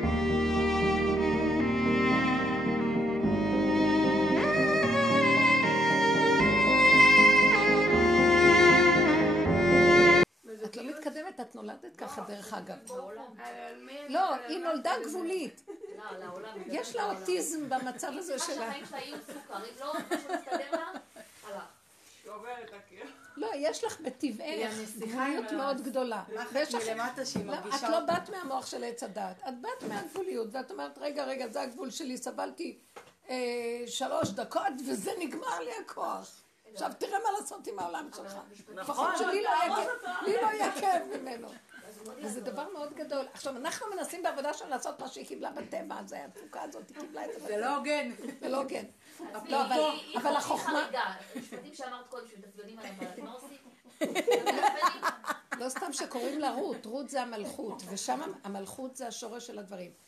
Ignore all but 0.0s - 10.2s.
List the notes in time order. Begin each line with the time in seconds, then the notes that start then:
0.02 D#1 D#2 G4
0.29 D#3 G3 A#3
0.56 D#3 G3 A#3
0.82 D#3 G3 A#3
1.08 D#3 G3 A#3
1.20 D#4
1.33 D#3 G3 A#3
1.59 A#2 C4
1.86 D#3 G3 A#3
2.11 D#3 G3 A#3
2.38 D#3 G3 A#3
2.66 D#3 G3 A#3
2.80 A#3
2.95 D#3 G3 A#3
3.23 G#1 G#2 D#4
3.51 D#3 G3 C4
3.78 D#3 G3 C4
4.03 D#3 G3 C4
4.30 D#3 G3 C4
4.43 D#5
4.56 D#3 G3 C4
4.83 A#2 C#5
5.10 D#3 G3 C#4
5.23 C5
5.36 D#3 G3 C#4
5.63 D#3 G3 C#4 A#4
5.90 D#3 G3 C#4
6.15 D#3 G3 C#4
6.39 G#1 G#2 C5
6.66 D#3 G#3 C4
6.92 D#3 G#3 C4
7.17 D#3 G#3 C4
7.42 D#3 G#3 C4
7.54 G#4
7.67 D#3 G#3 C4
7.91 D#2 F4
8.18 D#3 G#3 C4
8.43 D#3 G#3 C4
8.69 D#3 G#3 C4
8.95 D#3 G#3 C4
9.08 D#4
9.20 D#3 G#3 C4
9.45 F1 F2 F4
9.71 D3 G#3 C4
9.97 D3 G#3 C4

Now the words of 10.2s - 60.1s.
את לא מתקדמת, את נולדת ככה דרך אגב. לא, היא נולדה גבולית. לא. יש לה אוטיזם במצב הזה מה שלה. שהחיים שלה יהיו סוכר, אם לא, משהו מסתדר לה, הלך. שובר את הקיר. לא, יש לך בטבעך גבוליות מאוד גדולה. ויש לך- מלמטה שהיא לא, מרגישה את לא אותה. באת מהמוח של עץ הדת, את באת מהגבוליות, ואת אומרת, רגע, רגע, זה הגבול שלי, סבלתי אה, שלוש דקות, וזה נגמר לי הכוח. עכשיו תראה מה לעשות עם העולם שלך. לפחות שלי לא יהיה כאב- לא יהיה כאב ממנו. וזה דבר מאוד גדול. עכשיו, אנחנו מנסים בעבודה שלנו לעשות מה שהיא קיבלה בטבע, זה התפוקה הזאת, היא קיבלה את זה זה. לא הוגן. זה לא הוגן. לא, אבל- אבל היא החוכמה- חריגה. המשפטים שאמרת קודם, שמתעצבנים עליהם, אבל אתם לא עושים. לא סתם שקוראים לה רות, רות זה המלכות, ושם המלכות זה השורש של הדברים.